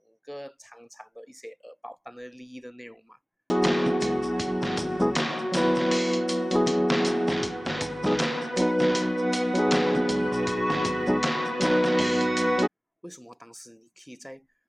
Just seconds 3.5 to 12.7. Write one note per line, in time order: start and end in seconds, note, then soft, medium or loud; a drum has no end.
3.50 4.93 F#3 medium
3.50 4.94 B3 medium
3.50 4.95 E4 medium
3.50 7.45 F#4 medium
3.50 4.96 G#4 loud
3.63 snare loud
3.63 closed hi-hat medium
3.63 shaker medium
3.86 low conga medium
3.86 shaker soft
4.01 4.21 C#2 loud
4.01 closed hi-hat medium
4.01 shaker medium
4.23 4.56 B1 medium
4.23 shaker soft
4.39 kick loud
4.39 closed hi-hat medium
4.39 shaker medium
4.62 4.76 G#1 loud
4.62 snare soft
4.62 shaker soft
4.77 4.97 G#1 medium
4.77 kick loud
4.77 closed hi-hat medium
4.77 shaker medium
4.99 5.14 C#2 loud
4.99 5.07 F#3 medium
4.99 5.08 B3 medium
4.99 5.08 E4 medium
4.99 5.09 G#4 loud
4.99 shaker soft
5.15 snare loud
5.15 closed hi-hat medium
5.15 shaker medium
5.38 shaker soft
5.52 6.45 F#3 medium
5.52 6.46 B3 medium
5.52 6.47 E4 medium
5.52 snare medium
5.52 closed hi-hat medium
5.52 shaker medium
5.57 6.48 B4 loud
5.75 snare soft
5.75 shaker soft
5.91 open hi-hat medium
5.91 shaker medium
6.13 closed hi-hat soft
6.13 shaker soft
6.29 closed hi-hat medium
6.29 shaker medium
6.51 7.41 F#3 medium
6.51 7.42 B3 medium
6.51 7.42 E4 medium
6.51 closed hi-hat soft
6.51 shaker soft
6.55 7.43 G#4 loud
6.66 closed hi-hat medium
6.66 low conga medium
6.66 shaker medium
6.89 snare loud
6.89 shaker soft
7.05 closed hi-hat medium
7.05 shaker medium
7.28 7.42 F#1 loud
7.28 snare medium
7.28 shaker soft
7.43 12.68 F#4 medium
7.43 12.68 B4 medium
7.43 kick loud
7.43 closed hi-hat medium
7.43 shaker soft
7.66 7.80 G#1 loud
7.66 snare medium
7.66 shaker soft
7.81 8.01 G#1 medium
7.81 kick medium
7.81 closed hi-hat medium
7.81 shaker medium
8.03 8.17 C#2 loud
8.03 8.12 F#3 medium
8.03 8.12 B3 medium
8.03 8.12 D#4 medium
8.03 8.13 G#4 loud
8.03 snare soft
8.03 shaker soft
8.19 snare loud
8.19 closed hi-hat medium
8.19 shaker soft
8.41 shaker soft
8.56 9.49 F#3 medium
8.56 9.50 B3 medium
8.56 9.51 D#4 medium
8.56 closed hi-hat medium
8.56 shaker medium
8.62 9.52 B4 loud
8.79 snare soft
8.79 shaker soft
8.95 closed hi-hat medium
8.95 shaker medium
9.18 shaker soft
9.33 closed hi-hat medium
9.33 shaker medium
9.54 11.01 F#3 medium
9.54 11.02 B3 medium
9.54 11.03 D#4 medium
9.54 closed hi-hat soft
9.54 shaker soft
9.59 11.04 G#4 loud
9.71 snare loud
9.71 closed hi-hat medium
9.71 shaker medium
9.95 low conga medium
9.95 shaker soft
10.09 10.29 C#2 loud
10.09 closed hi-hat medium
10.09 shaker medium
10.32 10.64 B1 medium
10.32 shaker soft
10.47 kick loud
10.47 closed hi-hat medium
10.47 shaker medium
10.69 10.83 G#1 loud
10.69 snare soft
10.69 shaker soft
10.85 11.05 G#1 medium
10.85 kick medium
10.85 closed hi-hat medium
10.85 shaker medium
11.07 11.21 C#2 loud
11.07 11.15 F#3 loud
11.07 11.15 B3 medium
11.07 11.16 D#4 medium
11.07 11.16 G#4 loud
11.07 shaker soft
11.23 snare loud
11.23 closed hi-hat medium
11.23 shaker soft
11.45 shaker soft
11.60 12.53 F#3 medium
11.60 12.54 B3 medium
11.60 12.55 D#4 medium
11.60 snare medium
11.60 closed hi-hat medium
11.60 shaker medium
11.65 12.56 B4 loud
11.84 snare soft
11.84 shaker soft
11.99 12.68 G#1 medium
11.99 open hi-hat medium
11.99 shaker soft
12.21 closed hi-hat soft
12.21 shaker soft
12.37 closed hi-hat medium
12.37 shaker loud
12.58 12.68 F#3 medium
12.58 12.68 B3 medium
12.58 12.68 D#4 medium
12.58 closed hi-hat soft
12.58 shaker soft
12.63 12.68 G#4 loud